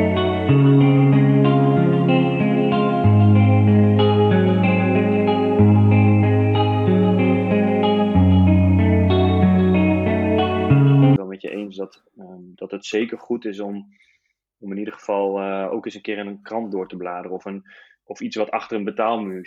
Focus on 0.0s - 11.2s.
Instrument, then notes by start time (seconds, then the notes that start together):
clean electric guitar
Already playing: F#2 F#3 A3 D#4 F#4
0.17 F#4
0.49 C#3
0.81 C4
1.12 G#3
1.45 F4
1.77 F3
2.09 C4
2.40 G#3
2.72 F4
3.04 G#2
3.35 C4
3.67 G#3
3.99 G#4
4.31 F#3
4.63 C4
4.95 G#3
5.27 G#4
5.59 G#2
5.91 C4
6.23 G#3
6.55 G#4
6.87 F#3
7.19 C4
7.51 G#3
7.83 G#4
8.15 F#2
8.47 D#4
8.79 A3
9.10 F#4
9.43 F#3
9.74 D#4
10.06 A3
10.38 F#4
10.70 C#3
11.02 C4